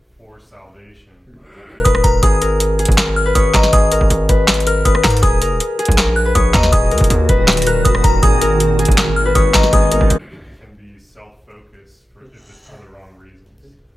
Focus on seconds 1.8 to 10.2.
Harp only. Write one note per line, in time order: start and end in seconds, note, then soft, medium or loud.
1.80 2.23 G#4 medium
1.80 1.91 A#4 medium
1.80 2.27 C#5 medium
1.80 2.33 D#5 medium
1.85 2.10 B4 medium
2.04 2.41 A#4 medium
2.23 2.79 G#4 loud
2.42 2.97 A#4 medium
2.79 3.72 G#4 medium
2.98 3.32 A#4 medium
3.26 3.98 B4 medium
3.35 5.26 C#5 medium
3.54 5.32 D#5 medium
3.73 5.22 G#4 loud
3.92 4.35 A#4 medium
4.29 4.73 B4 medium
4.67 4.91 A#4 medium
4.85 5.10 B4 medium
5.04 5.41 A#4 medium
5.22 5.78 G#4 loud
5.42 5.98 A#4 loud
5.79 6.72 G#4 medium
5.98 6.31 A#4 medium
6.25 6.97 B4 medium
6.35 8.26 C#5 medium
6.54 8.32 D#5 medium
6.72 8.23 G#4 medium
6.91 7.35 A#4 medium
7.29 7.72 B4 medium
7.67 7.91 A#4 medium
7.85 8.10 B4 medium
8.04 8.41 A#4 medium
8.23 8.79 G#4 loud
8.41 8.97 A#4 loud
8.79 9.72 G#4 medium
8.97 9.31 A#4 medium
9.25 9.98 B4 medium
9.35 10.19 C#5 medium
9.54 10.19 D#5 medium
9.73 10.19 G#4 loud
9.92 10.19 A#4 medium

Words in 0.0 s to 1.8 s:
for salvation